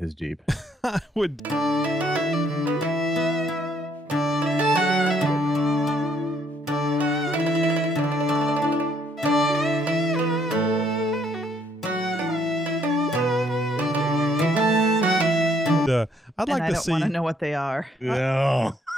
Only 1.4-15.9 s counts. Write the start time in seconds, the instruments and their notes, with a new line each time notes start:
Already playing: guzheng A2
1.45 pipa E4
1.50 guzheng D3, cello D3, pipa D4, xiao D4, erhu D5
1.84 pipa E4, xiao E4, erhu E5
2.01 pipa F#4, xiao F#4, erhu F#5
2.15 cello E3, pipa E4, xiao E4, erhu E5
2.33 xiao D4, erhu D5
2.49 cello D3, xiao D4, erhu D5
2.66 pipa B3, erhu B4
2.77 xiao F#4
2.81 guzheng E3, cello E3, pipa E4, xiao E4, erhu E5
3.16 guzheng B3
3.48 guzheng E4
4.10 cello D3, guzheng D3, pipa D4, xiao D4, erhu D5
4.42 pipa E4
4.46 erhu E5
4.59 pipa A4, xiao A4, erhu A5
4.75 cello F#3, pipa F#4, xiao F#4, erhu F#5
4.82 xiao A4
4.91 xiao F#4
5.06 pipa E4
5.11 erhu E5
5.21 guzheng D3, cello D3, pipa D4, xiao D4
5.26 xiao B4, erhu D5
5.37 xiao D4
5.55 guzheng A3
5.87 guzheng D4
6.03 xiao E4
6.67 guzheng D3, cello D3, xiao D4, pipa D4, erhu D5
7.00 pipa F#4, erhu F#5
7.27 xiao F#4
7.32 cello E3, xiao E4, pipa E4, erhu E5
7.40 pipa E4
7.46 pipa E4
7.55 pipa E4
7.63 pipa E4
7.70 pipa E4
7.76 pipa E4
7.81 xiao E4, pipa E4
7.91 erhu E5
7.95 guzheng D3, cello D3, xiao D4, pipa D4, erhu D5
8.04 pipa D4
8.12 pipa D4
8.20 pipa D4
8.29 guzheng A3, pipa D4
8.35 pipa D4
8.41 pipa D4
8.48 pipa D4
8.56 pipa D4, xiao E4
8.62 guzheng D4, pipa D4
8.72 pipa D4
8.80 pipa D4
9.18 erhu E5
9.23 guzheng D3, cello D3, xiao D4, pipa D4, erhu D5
9.50 xiao F#4
9.55 xiao E4, erhu E5
9.84 cello E3, pipa E4, erhu E5
9.88 xiao E4
10.16 pipa B3, erhu B4
10.50 guzheng A2, cello A2, pipa A3, erhu A4, xiao A4
10.59 xiao B4
10.66 xiao A4
10.74 xiao B4
10.84 xiao A4
11.13 erhu B4
11.24 erhu A4
11.34 erhu F#4
11.43 erhu A4
11.83 guzheng F#3, cello F#3, xiao F#4, pipa F#4
11.87 erhu F#5
12.18 cello E3, xiao E4, pipa E4, erhu E5
12.66 pipa E4, xiao E4
12.82 xiao D4, pipa D4
12.86 erhu D5
13.09 xiao D5
13.13 guzheng B2, cello B2, pipa B3, xiao B4
13.19 erhu B4
13.48 xiao B4, erhu B4
13.78 cello D3, xiao D4, pipa D4, erhu D5
13.92 cello D3, xiao D4, pipa D4
13.97 erhu D5
14.01 xiao B4
14.07 xiao D4
14.39 guzheng E3, cello E3, xiao E4, pipa E4, erhu E5
14.44 xiao E4 F#4
14.55 cello A3, xiao A4, pipa A4, erhu A5
15.01 cello F#3, xiao F#4, pipa F#4, erhu F#5
15.18 cello E3, xiao E4, pipa E4, erhu E5
15.65 cello D3, guzheng D3, pipa D4, xiao D4, erhu D5
15.75 xiao B4
15.81 xiao D4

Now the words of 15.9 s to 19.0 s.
Uh, I'd and like I to don't see. want to know what they are. No.